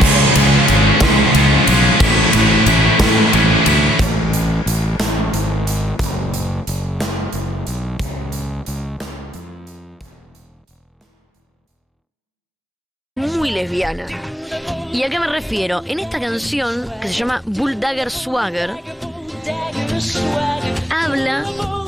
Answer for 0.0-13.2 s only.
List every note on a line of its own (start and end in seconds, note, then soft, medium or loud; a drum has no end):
0.01 0.23 C#2 loud
0.01 0.67 C#3 loud
0.01 0.67 F3 loud
0.01 0.37 G#3 loud
0.01 0.36 C#4 loud
0.01 0.34 F4 loud
0.01 kick loud
0.01 crash loud
0.35 0.57 C#2 medium
0.35 1.02 G#3 medium
0.35 1.03 C#4 medium
0.35 1.01 F4 medium
0.35 ride medium
0.68 0.90 G#1 loud
0.68 ride medium
1.00 1.23 C#2 medium
1.00 1.68 C#3 medium
1.00 1.33 F3 medium
1.00 1.34 G#3 medium
1.00 1.34 C#4 medium
1.00 1.35 F4 medium
1.00 kick medium
1.00 snare loud
1.00 ride loud
1.34 1.56 C#2 medium
1.34 1.98 F3 medium
1.34 1.68 G#3 medium
1.34 1.68 C#4 medium
1.34 1.66 F4 loud
1.34 ride medium
1.67 1.89 B1 medium
1.67 1.99 G#3 medium
1.67 2.02 C#4 medium
1.67 1.98 F4 medium
1.67 ride medium
2.00 2.22 A1 loud
2.00 2.66 A2 loud
2.00 2.67 E3 medium
2.00 2.35 A3 loud
2.00 2.34 C#4 loud
2.00 2.33 E4 loud
2.00 kick loud
2.00 ride loud
2.33 2.55 A1 loud
2.33 2.99 A3 medium
2.33 2.99 C#4 medium
2.33 2.98 E4 medium
2.33 ride medium
2.66 2.88 A1 loud
2.66 ride medium
2.99 3.21 A2 medium
2.99 3.67 A2 medium
2.99 3.32 E3 medium
2.99 3.32 A3 medium
2.99 3.33 C#4 medium
2.99 3.34 E4 medium
2.99 kick medium
2.99 snare loud
2.99 ride loud
3.33 3.55 A1 medium
3.33 3.97 E3 medium
3.33 3.68 A3 medium
3.33 3.66 C#4 medium
3.33 3.66 E4 medium
3.33 ride medium
3.66 3.88 D2 medium
3.66 3.98 A3 medium
3.66 3.98 C#4 medium
3.66 3.98 E4 medium
3.66 ride medium
3.99 4.58 A1 medium
3.99 kick loud
3.99 closed hi-hat medium
4.33 closed hi-hat medium
4.66 4.95 A1 medium
4.66 closed hi-hat medium
4.99 5.28 A1 medium
4.99 snare loud
4.99 closed hi-hat medium
5.33 5.91 G#1 medium
5.33 closed hi-hat medium
5.67 closed hi-hat medium
5.99 6.58 F#1 medium
5.99 kick loud
5.99 closed hi-hat medium
6.34 closed hi-hat medium
6.67 7.25 F#1 medium
6.67 closed hi-hat medium
7.00 snare loud
7.00 closed hi-hat medium
7.32 7.62 F#1 medium
7.32 closed hi-hat medium
7.67 7.96 B1 medium
7.67 closed hi-hat medium
7.99 8.59 C#2 medium
7.99 kick loud
7.99 closed hi-hat medium
8.32 closed hi-hat medium
8.66 8.96 C#2 medium
8.66 closed hi-hat medium
9.00 9.30 C#2 medium
9.00 snare loud
9.00 closed hi-hat medium
9.34 9.93 F2 medium
9.34 closed hi-hat soft
9.67 closed hi-hat medium
10.01 10.60 E1 medium
10.01 kick medium
10.01 closed hi-hat medium
10.35 closed hi-hat medium
10.67 11.27 E1 medium
10.67 closed hi-hat medium
11.01 snare loud
11.01 closed hi-hat medium
11.34 11.64 E1 medium
11.34 closed hi-hat medium
11.67 11.98 E1 medium
11.67 closed hi-hat medium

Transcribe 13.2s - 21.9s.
muy lesbiana. ¿Y a qué me refiero? En esta canción, que se llama Bulldagger Swagger, habla